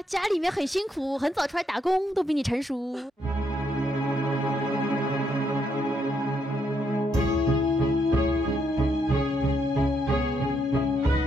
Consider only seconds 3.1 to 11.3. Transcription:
3.23 C#2 C#3 G#3 E4 G#4 G#5
6.50 G#3
7.14 C#2 C#3 E4 G#4 C#5 G#5, taiko, triangle
7.47 C#2 C#3 G#4
7.79 C#2 C#3 E4 G#4
8.12 C#2 C#3 G#4 C#5, taiko
8.44 C#2 C#3 D#4 G#4
8.78 C#2 C#3 E4 G#4
9.10 C#2 C#3 C#4 G#4 C#5
9.42 C#2 C#3 G#4
9.47 G#4
9.75 C#2 C#3 E4 G#4
10.08 C#2 C#3 B3 G#4 C#5
10.40 C#2 C#3 C#4 G#4
10.73 C#2 C#3 E4 G#4
11.05 C#2 C#3 D#4 B4 F#5, taiko
11.09 D#5

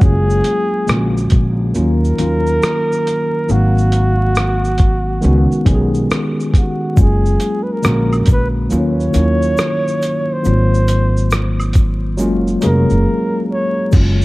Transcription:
Already playing: G#4 C#5
0.00 F#1 F#3 G#3 A#3 C#4 F4 G#4, kick, shaker
0.30 shaker
0.44 closed hi-hat, shaker
0.87 A#1 D3 G#3 A#3 C#4 F4, cross-stick, shaker
0.97 F#4
1.17 shaker
1.30 A#1, kick, closed hi-hat, shaker
1.74 D#2 D#3 F#3 A#3 C#4 F4 A#4, shaker
2.05 shaker
2.18 D#2 D#3 F#3 A#3 C#4 F4, closed hi-hat, shaker
2.47 shaker
2.62 cross-stick, shaker
2.92 shaker
3.07 closed hi-hat, shaker
3.48 G#1 D#3 F#3 A#3 C4 F#4 F5, shaker
3.78 shaker
3.92 closed hi-hat, shaker
4.35 cross-stick, shaker
4.64 shaker
4.78 kick, closed hi-hat, shaker
5.21 C#2 D#3 G#3 B3 C#4 F#4, shaker
5.52 muted upright bass stroke, shaker
5.65 B1 D#3 G#3 B3 C#4 G4, kick, closed hi-hat, shaker
5.75 G#4
5.94 shaker
6.11 cross-stick, shaker
6.40 shaker
6.51 G#4, kick, closed hi-hat, shaker
6.58 F#4
6.95 F#1 F#3 G#3 A#3 C#4 F4, kick, shaker
7.01 G#4
7.26 shaker
7.40 closed hi-hat, shaker
7.63 B4
7.73 A#4
7.82 A#1 D3 G#3 A#3 C#4 F#4, cross-stick, shaker
8.13 high woodblock, shaker
8.26 kick, closed hi-hat, shaker
8.28 A#1, shaker
8.33 B4
8.69 D#2 D#3 F#3 A#3 C#4, shaker
8.72 F4, shaker
8.76 C#5
9.00 shaker
9.12 D#2 D#3 F#3 A#3 C#4 E4, closed hi-hat, shaker
9.22 F4
9.42 shaker
9.57 cross-stick, shaker
9.88 shaker
10.02 closed hi-hat, shaker
10.33 C5
10.43 G#1 D#3 F#3 A#3 C4 F4, shaker
10.74 shaker
10.88 closed hi-hat, shaker
11.17 shaker
11.31 cross-stick, shaker
11.60 high woodblock, shaker
11.73 closed hi-hat, shaker
11.75 kick, shaker
12.17 F#1 F#3 G#3 A#3 C#4 F4, shaker
12.47 shaker
12.61 F1 F#3 G#3 A#3 C#4 G#4, closed hi-hat, shaker
12.65 A#4
12.90 F#1, shaker
13.52 C#5
13.91 F#1 F#3 G#3 A#3 C#4 F4, kick, crash, shaker

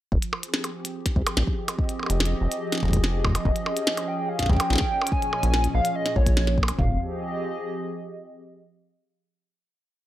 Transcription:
0.12 F1 F3, kick
0.22 closed hi-hat
0.33 G#4, percussion blips
0.43 C4, closed hi-hat
0.52 G4, snare
0.64 closed hi-hat, percussion blips
0.85 closed hi-hat
1.06 kick, snare, closed hi-hat
1.16 C2, kick
1.27 closed hi-hat, percussion blips
1.37 A#1, snare
1.47 kick
1.62 D#5
1.68 closed hi-hat, percussion blips
1.79 kick
1.89 closed hi-hat
1.99 percussion blips
2.03 percussion blips
2.06 F1, closed hi-hat, percussion blips
2.20 snare
2.25 closed hi-hat
2.41 F1
2.52 closed hi-hat
2.72 snare, closed hi-hat
2.75 snare
2.78 snare
2.80 F1, kick, snare
2.83 snare
2.85 snare
2.88 kick, snare
2.93 kick, closed hi-hat
2.97 kick
3.04 snare
3.24 kick, percussion blips
3.27 kick
3.30 kick
3.32 kick, closed hi-hat, percussion blips
3.45 F1 D#5, kick
3.56 C#4, closed hi-hat
3.66 percussion blips
3.77 closed hi-hat
3.87 snare
3.97 closed hi-hat, percussion blips
4.08 G5
4.20 C#5
4.29 F5
4.39 kick, snare, closed hi-hat
4.43 kick, snare
4.46 kick, snare
4.49 C2 G5, kick, snare
4.53 kick, snare
4.56 kick, snare, closed hi-hat, percussion blips
4.70 A#1, snare
4.73 snare
4.76 snare
4.78 kick, snare
5.02 percussion blips
5.07 closed hi-hat
5.12 A#2 G#5, kick
5.22 closed hi-hat
5.33 percussion blips
5.43 A#1, closed hi-hat
5.54 snare
5.64 closed hi-hat
5.74 A#1 F5
5.85 closed hi-hat
5.95 D#5
6.06 snare, closed hi-hat
6.16 A#1 C#5, kick
6.27 kick, closed hi-hat
6.37 snare
6.47 snare
6.58 kick
6.63 percussion blips
6.68 closed hi-hat, percussion blips
6.79 F1 F3 F5, kick, floor tom
6.85 C4
6.91 G4
6.97 G#4
7.04 D#5

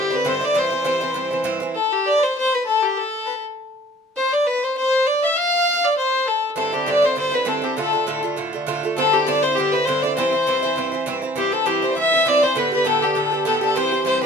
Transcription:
Already playing: G2 D3 C4 G4
0.10 D3 C4 E4 B4
0.15 B4
0.22 G2 D3 B4 C5
0.26 C4 E4 C5
0.41 D3 C4 E4 D5
0.54 G2 E3 C4 E4 C5
0.70 E3 C4 E4
0.81 G2 D5
0.85 E3 C4 E4 C5
1.01 E3 C4 E4
1.11 G2 B4 C5
1.15 E3 C4 E4
1.31 E3 C4 E4
1.44 G2 E3 C4 E4
1.60 E3 C4 E4
1.74 A4
1.92 G4
2.05 D5
2.18 B4
2.23 C5
2.35 C5
2.52 B4
2.65 A4
2.82 G4
2.96 A4
3.26 B4
4.16 C5
4.31 D5
4.46 B4
4.63 C5
4.77 C5
5.06 D5
5.23 E5
5.36 F5
5.84 D5
5.97 C5
6.25 A4
6.55 G2 D3 C4 E4 A4
6.73 D3 C4 E4 G4
6.86 G2 D3 C4 E4 D5
7.02 D3 C4 E4 C5
7.15 G2 D3 C4 E4 C5
7.32 D3 C4 E4 B4
7.45 G2 D3 C4 E4 A4
7.62 D3 C4 E4 G4
7.77 A2 D3 A3 F4 A4
7.93 D3 A3 F4
8.07 A2 D3 A3 F4
8.23 D3 A3 F4
8.36 A2 D3 A3 F4
8.53 D3 A3 F4
8.67 A2 D3 A3 F4
8.83 D3 A3 F4
8.96 G2 D3 C4 E4 A4
9.13 D3 C4 E4 G4
9.26 G2 D3 C4 E4 D5
9.42 D3 C4 E4 C5
9.55 G2 D3 G4
9.59 C4 E4
9.71 C4 E4 B4
9.76 D3
9.85 G2 D3 C4 C5
9.89 E4
10.02 D3 C4 E4 D5
10.15 G2 E3 C4 E4 C5
10.33 E3 C4 E4
10.47 G2 E3 C4 E4
10.63 E3 C4 E4
10.76 G2 E3 C4 E4
10.92 E3 C4 E4
11.06 G2 E3 C4 E4
11.22 E3 C4 E4
11.36 G2 E3 C4 E4 G4
11.52 E3 C4 E4 A4
11.66 G2 E3 C4 E4 G4
11.82 E3 C4 E4 C5
11.90 D5
11.95 G2 E3 C4 E4 E5
12.12 E3 C4 E4
12.25 G2 E3 C4 E4 D5
12.42 E3 C4 E4 C5
12.55 A2 D3 B3 G4 B4
12.72 D3 B3 G4 B4
12.85 A2 D3 B3 G4 A4
13.02 D3 B3 G4
13.15 A2 D3 B3 G4 A4
13.31 D3 B3 G4
13.45 A2 D3 B3 G4 A4
13.61 D3 B3 G4 A4
13.75 G2 E3 C4 G4 C5
13.92 E3 C4 G4
14.04 G2 E3 C4 G4 C5
14.21 G4 B4

